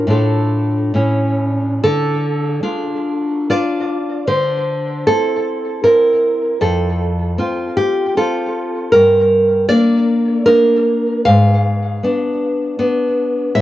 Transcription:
0.07 0.92 A2 medium
0.07 0.93 D4 soft
0.07 0.94 F4 soft
0.07 0.93 A4 medium
0.94 1.78 A2 soft
0.94 1.79 C#4 soft
0.94 1.79 E4 soft
1.83 2.62 D3 medium
1.83 3.47 A4 loud
2.63 3.49 D4 medium
2.63 3.49 F4 medium
3.50 4.25 D4 medium
3.50 4.25 F4 medium
3.50 4.26 D5 medium
4.27 5.04 D3 medium
4.27 5.04 C5 medium
5.07 5.83 C4 medium
5.07 5.83 E4 medium
5.07 5.81 A4 medium
5.84 6.58 C4 soft
5.84 6.58 E4 medium
5.84 6.58 A#4 medium
6.61 7.36 F2 medium
6.61 7.73 A4 medium
7.38 8.16 C4 medium
7.38 8.16 F4 medium
7.77 8.15 G4 medium
8.17 8.89 C4 medium
8.17 8.90 F4 medium
8.17 8.90 A4 medium
8.92 9.66 G2 medium
8.92 9.65 A#4 medium
9.68 10.44 A#3 soft
9.68 10.45 D4 medium
9.68 10.41 D5 medium
10.46 11.21 A#3 medium
10.46 11.22 D4 medium
10.46 11.22 A#4 medium
11.25 12.00 G#2 medium
11.25 13.51 F5 loud
12.03 12.78 B3 medium
12.03 12.78 D4 medium
12.79 13.52 B3 medium
12.79 13.52 D4 medium
13.55 13.61 A2 medium
13.55 13.61 E5 loud

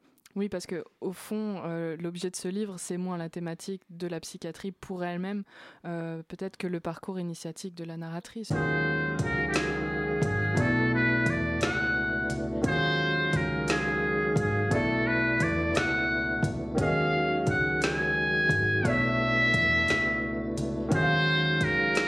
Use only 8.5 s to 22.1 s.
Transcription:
8.50 9.15 D#2 medium
8.50 10.52 D#3 medium
8.50 10.55 D#3 medium
8.50 10.55 F#3 medium
8.50 10.55 G#3 medium
8.50 10.53 C#4 medium
8.50 10.54 F4 soft
8.50 10.55 F#4 medium
8.50 10.55 F5 medium
8.50 kick loud
8.50 closed hi-hat medium
8.54 10.56 G#4 medium
8.54 9.17 C5 medium
9.19 10.19 C#2 medium
9.19 kick medium
9.19 closed hi-hat medium
9.24 9.47 A#4 medium
9.48 9.58 G4 medium
9.54 10.24 G#4 medium
9.54 snare loud
9.54 closed hi-hat medium
10.22 10.54 G#1 medium
10.22 kick medium
10.22 closed hi-hat medium
10.26 10.62 G#4 medium
10.55 11.22 B1 medium
10.55 12.59 B2 medium
10.55 12.60 A3 medium
10.55 12.62 A3 medium
10.55 12.62 B3 medium
10.55 12.62 D4 medium
10.55 12.61 D4 soft
10.55 12.62 E4 medium
10.55 kick loud
10.55 closed hi-hat medium
10.60 12.62 E4 medium
10.60 10.94 A4 loud
10.60 12.62 D5 medium
10.95 11.31 B4 medium
11.26 11.58 E2 loud
11.26 11.63 D5 medium
11.26 kick medium
11.26 closed hi-hat medium
11.61 12.26 C#2 loud
11.61 12.36 F#5 medium
11.61 snare loud
11.61 closed hi-hat medium
12.30 12.65 C#2 medium
12.30 closed hi-hat medium
12.62 13.29 D#2 medium
12.62 14.66 D#3 medium
12.62 14.69 D#3 medium
12.62 14.69 F#3 medium
12.62 14.69 G#3 medium
12.62 14.67 C#4 medium
12.62 14.68 F4 medium
12.62 14.69 F5 medium
12.62 kick loud
12.62 closed hi-hat medium
12.67 14.69 F#4 medium
12.67 14.69 G#4 medium
12.67 13.38 C5 loud
13.33 14.33 C#2 loud
13.33 13.69 A#4 medium
13.33 kick medium
13.33 closed hi-hat medium
13.68 14.34 G#4 medium
13.68 snare loud
13.68 closed hi-hat medium
14.36 14.68 G#1 medium
14.36 14.75 G#4 medium
14.36 kick loud
14.36 closed hi-hat medium
14.69 15.36 B1 loud
14.69 16.73 B2 medium
14.69 16.74 A3 medium
14.69 16.76 A3 medium
14.69 16.76 B3 medium
14.69 16.76 D4 medium
14.69 16.75 D4 medium
14.69 16.76 E4 medium
14.69 15.08 A4 loud
14.69 kick loud
14.69 closed hi-hat medium
14.75 16.76 E4 medium
14.75 16.77 D5 medium
15.07 15.44 B4 medium
15.40 15.72 E2 medium
15.40 15.78 D5 medium
15.40 kick medium
15.40 closed hi-hat medium
15.75 16.40 C#2 medium
15.75 16.53 F#5 medium
15.75 snare medium
15.75 closed hi-hat medium
16.43 16.79 C#2 medium
16.43 kick loud
16.43 closed hi-hat medium
16.75 17.43 D#2 medium
16.75 18.79 D#3 medium
16.75 18.82 D#3 medium
16.75 18.83 F#3 medium
16.75 18.83 G#3 medium
16.75 18.80 C#4 medium
16.75 18.82 F#4 medium
16.75 18.81 F#4 soft
16.75 kick loud
16.75 closed hi-hat medium
16.81 18.82 G#4 medium
16.81 18.83 D#5 medium
16.81 17.44 F5 loud
17.47 18.47 C#2 loud
17.47 17.81 F#5 medium
17.47 kick medium
17.47 closed hi-hat medium
17.82 18.89 G#5 loud
17.82 snare loud
17.82 closed hi-hat medium
18.49 18.81 G#1 medium
18.49 kick loud
18.49 closed hi-hat medium
18.82 19.50 B1 medium
18.82 20.86 B2 medium
18.82 20.87 A3 medium
18.82 20.90 A3 medium
18.82 20.90 B3 medium
18.82 20.90 D4 medium
18.82 20.88 D4 medium
18.82 20.90 E4 medium
18.82 kick loud
18.82 closed hi-hat medium
18.87 20.89 C#5 medium
18.87 20.59 E5 loud
18.87 20.90 E5 medium
19.54 19.85 E2 loud
19.54 kick medium
19.54 closed hi-hat medium
19.88 20.54 C#2 loud
19.88 snare medium
19.88 closed hi-hat medium
20.58 20.89 C#2 medium
20.58 closed hi-hat medium
20.89 21.62 D#2 loud
20.89 22.08 D#3 medium
20.89 22.08 F#3 medium
20.89 22.08 G#3 medium
20.89 22.08 C#4 medium
20.89 22.08 F#4 medium
20.89 22.08 F5 medium
20.89 kick loud
20.89 closed hi-hat medium
20.94 22.08 G#4 medium
20.94 21.65 C5 loud
20.94 21.01 E5 medium
21.03 22.08 F5 medium
21.61 22.08 C#2 loud
21.61 22.08 A#4 loud
21.61 kick medium
21.61 closed hi-hat medium
21.95 snare loud
21.95 closed hi-hat medium

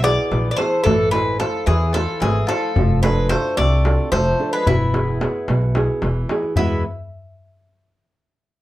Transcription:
0.00 0.15 B1 loud
0.00 0.30 B2 medium
0.00 0.48 B3 medium
0.00 0.47 B3 medium
0.00 0.48 E4 soft
0.00 0.50 D5 loud
0.00 darbuka tek medium
0.04 0.48 G#4 medium
0.17 darbuka tek soft
0.31 0.51 A#1 loud
0.31 0.84 E3 medium
0.31 darbuka tek medium
0.51 0.57 B3 medium
0.51 0.58 D5 medium
0.56 0.83 A3 medium
0.56 0.80 B3 medium
0.56 0.80 E4 soft
0.56 0.81 G#4 medium
0.56 0.83 C5 medium
0.56 darbuka tek medium
0.84 1.43 A1 medium
0.84 1.11 E3 medium
0.84 1.39 A3 medium
0.84 1.10 A4 medium
0.84 darbuka dum medium
1.11 1.38 G#3 medium
1.11 1.40 E4 soft
1.11 1.40 A4 soft
1.11 1.39 B4 medium
1.11 1.40 C5 medium
1.11 darbuka tek medium
1.39 1.65 F3 medium
1.39 1.84 E4 medium
1.39 1.65 A4 medium
1.39 1.84 A4 soft
1.39 1.85 C5 medium
1.39 darbuka tek medium
1.54 darbuka tek soft
1.66 2.05 E2 loud
1.66 1.92 E3 medium
1.66 2.21 E3 medium
1.66 1.94 G#4 medium
1.66 darbuka tek medium
1.93 2.19 F3 medium
1.93 2.39 E4 medium
1.93 2.20 A4 medium
1.93 2.39 A4 medium
1.93 darbuka tek medium
1.97 2.40 C5 medium
2.08 darbuka tek soft
2.20 2.41 G#1 loud
2.20 2.46 E3 medium
2.20 2.75 A3 medium
2.20 2.48 G#4 medium
2.20 darbuka tek medium
2.47 2.99 F3 medium
2.47 2.71 E4 medium
2.47 2.99 A4 medium
2.47 2.71 A4 soft
2.47 2.72 C5 medium
2.47 darbuka tek medium
2.76 3.33 F1 loud
2.76 3.30 F3 medium
2.76 darbuka dum loud
3.03 3.29 G#3 medium
3.03 3.30 D4 soft
3.03 3.30 F4 soft
3.03 3.31 A4 medium
3.03 3.28 B4 medium
3.03 darbuka tek medium
3.29 3.57 A3 medium
3.29 3.75 D4 medium
3.29 3.75 F4 medium
3.29 3.75 A4 medium
3.29 3.57 C5 medium
3.29 darbuka tek medium
3.44 darbuka tek soft
3.57 3.96 C2 loud
3.57 4.11 C3 medium
3.57 4.09 A3 medium
3.57 4.11 D5 loud
3.57 darbuka tek medium
3.85 4.29 D4 medium
3.85 4.29 F4 soft
3.85 4.29 A4 medium
3.85 darbuka tek medium
3.99 darbuka tek soft
4.12 4.31 F1 loud
4.12 4.65 F3 medium
4.12 4.51 A3 medium
4.12 4.50 C5 medium
4.12 darbuka tek medium
4.40 4.61 D4 medium
4.40 4.62 F4 soft
4.40 4.62 A4 medium
4.53 4.66 G#3 medium
4.53 4.67 B4 medium
4.67 5.24 E1 medium
4.67 5.20 E3 medium
4.67 5.99 B3 medium
4.67 5.99 E4 medium
4.67 darbuka dum loud
4.81 darbuka tek soft
4.94 5.19 B3 medium
4.94 5.20 E4 soft
4.94 5.20 G#4 medium
4.94 darbuka tek medium
5.21 5.65 B3 medium
5.21 5.65 E4 medium
5.21 5.65 G#4 medium
5.21 darbuka tek medium
5.48 5.86 B1 loud
5.48 6.02 B2 medium
5.48 darbuka tek medium
5.62 darbuka tek soft
5.75 6.19 B3 soft
5.75 6.19 E4 soft
5.75 6.20 G#4 medium
5.75 darbuka tek medium
6.02 6.22 E1 medium
6.02 6.56 E3 medium
6.02 darbuka tek medium
6.29 6.52 B3 soft
6.29 6.53 E4 soft
6.29 6.53 G#4 medium
6.29 darbuka tek medium
6.43 darbuka tek soft
6.56 6.82 E2 medium
6.56 6.83 E2 medium
6.56 6.83 B2 medium
6.56 6.84 E3 soft
6.56 6.84 G#3 medium
6.56 6.83 B3 medium
6.56 6.82 E4 medium
6.56 darbuka dum medium
6.60 6.84 B3 medium

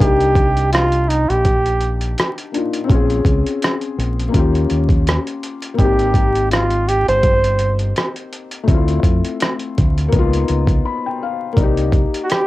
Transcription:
0.00 1.25 C2 loud
0.00 2.47 A#3 medium
0.00 2.49 D4 medium
0.00 2.51 D#4 medium
0.00 0.69 G4 loud
0.00 kick loud
0.00 closed hi-hat medium
0.07 2.52 G4 medium
0.21 closed hi-hat medium
0.36 kick medium
0.36 closed hi-hat medium
0.57 closed hi-hat medium
0.73 1.10 F4 loud
0.73 cross-stick loud
0.73 closed hi-hat medium
0.92 closed hi-hat soft
1.09 1.31 D#4 medium
1.09 closed hi-hat medium
1.29 2.14 A#1 medium
1.29 2.01 G4 medium
1.29 closed hi-hat soft
1.45 kick medium
1.45 closed hi-hat medium
1.66 closed hi-hat soft
1.81 closed hi-hat medium
2.01 closed hi-hat soft
2.18 cross-stick loud
2.18 closed hi-hat medium
2.38 closed hi-hat soft
2.52 2.89 A#3 soft
2.52 2.90 D4 soft
2.52 2.90 D#4 soft
2.52 closed hi-hat medium
2.57 2.89 F4 medium
2.73 closed hi-hat medium
2.84 4.28 C4 medium
2.84 4.30 C#4 medium
2.89 3.20 A#1 loud
2.89 4.32 F4 medium
2.89 kick loud
2.89 closed hi-hat medium
2.94 4.33 G#4 medium
3.10 closed hi-hat soft
3.25 3.42 C#2 medium
3.25 kick medium
3.25 closed hi-hat medium
3.46 closed hi-hat medium
3.62 cross-stick loud
3.62 closed hi-hat medium
3.81 closed hi-hat soft
3.98 4.28 A#1 medium
3.98 closed hi-hat medium
4.20 closed hi-hat soft
4.29 5.72 A#3 medium
4.29 5.75 C#4 medium
4.34 4.64 D#2 loud
4.34 5.76 F4 medium
4.34 kick medium
4.34 closed hi-hat medium
4.39 5.78 G4 medium
4.55 closed hi-hat soft
4.70 5.17 D#2 medium
4.70 closed hi-hat medium
4.89 kick medium
4.89 closed hi-hat soft
5.07 cross-stick loud
5.07 closed hi-hat medium
5.27 closed hi-hat medium
5.43 closed hi-hat medium
5.62 closed hi-hat medium
5.74 8.61 A#3 medium
5.74 8.63 C4 medium
5.79 7.03 G#1 loud
5.79 8.65 D#4 medium
5.79 6.47 G4 medium
5.79 kick loud
5.79 closed hi-hat medium
5.84 8.67 G4 medium
5.99 closed hi-hat medium
6.14 kick medium
6.14 closed hi-hat medium
6.35 closed hi-hat medium
6.51 6.90 F4 medium
6.51 cross-stick loud
6.51 closed hi-hat medium
6.71 closed hi-hat soft
6.88 7.08 G4 loud
6.88 closed hi-hat medium
7.08 7.92 G1 medium
7.08 7.76 C5 loud
7.08 closed hi-hat soft
7.23 kick medium
7.23 closed hi-hat medium
7.44 closed hi-hat medium
7.59 closed hi-hat medium
7.79 closed hi-hat soft
7.96 cross-stick loud
7.96 closed hi-hat medium
8.16 closed hi-hat soft
8.32 closed hi-hat medium
8.51 closed hi-hat medium
8.63 10.07 A3 medium
8.63 10.09 C4 medium
8.68 8.98 D2 loud
8.68 10.11 E4 medium
8.68 kick loud
8.68 closed hi-hat medium
8.74 10.12 F4 medium
8.88 closed hi-hat medium
9.03 9.20 F2 medium
9.03 kick medium
9.03 closed hi-hat medium
9.25 closed hi-hat medium
9.40 cross-stick loud
9.40 closed hi-hat medium
9.59 closed hi-hat soft
9.78 10.08 D2 medium
9.78 kick medium
9.78 closed hi-hat medium
9.98 closed hi-hat soft
10.09 11.51 A#3 medium
10.09 11.54 B3 medium
10.09 closed hi-hat medium
10.13 10.43 C#2 loud
10.13 11.55 D#4 medium
10.13 kick loud
10.19 11.57 F4 loud
10.33 closed hi-hat medium
10.48 10.79 C#2 medium
10.48 closed hi-hat medium
10.67 kick medium
10.67 closed hi-hat soft
10.85 11.04 B5 medium
11.06 11.20 G5 medium
11.23 11.55 F5 medium
11.53 12.46 A#3 medium
11.53 12.46 D5 medium
11.53 kick loud
11.57 12.04 C2 loud
11.57 12.46 D#4 medium
11.57 closed hi-hat medium
11.63 12.46 G4 medium
11.77 closed hi-hat medium
11.92 kick medium
11.92 closed hi-hat medium
12.14 closed hi-hat medium
12.24 12.31 F#4 medium
12.30 12.46 G4 loud
12.30 cross-stick loud
12.30 closed hi-hat medium

